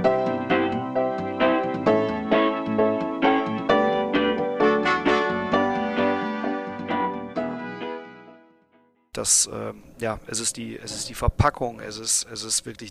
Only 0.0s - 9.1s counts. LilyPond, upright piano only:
<<
  \new Staff \with { instrumentName = "Upright piano" } { \time 4/4 \key g \major \tempo 4 = 131 << { r1 | r1 | r4 <fis' d''>8 <b' g''>4 r4. | r1 |
r1 | } \\ { <g' c'' e''>8 r8 <g' c'' fis''>8 r8 <g' c'' e''>8 r8 <g' c'' e''>8 r8 | <a' cis'' e''>8 r8 <a' cis'' e''>8 r8 <a' cis'' e''>8 r8 <a' cis'' g''>8 r8 | <g' b' d''>8 r4. <fis' a' d''>8 r8 <fis' a' d''>8 r8 | <b d' g' d''>8 r8 <b d' g' d''>8 r8 <b d' g' d''>8 r8 <b d' g' d''>8 r8 |
<b e' gis' e''>8 r8 <b e' gis' e''>8 r8 <b e' gis' e''>8 r8 <b e' gis' e''>8 r8 | } >> }
  \new Staff \with { instrumentName = "Upright piano" } { \clef bass \time 4/4 \key g \major c4. r2 r8 | a,4. r2 r8 | d4. r8 d4. r8 | g,4. r2 r8 |
e4. r2 r8 | }
>>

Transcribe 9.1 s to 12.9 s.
das, äh, ja, es ist die, es ist die Verpackung, es ist, es ist wirklich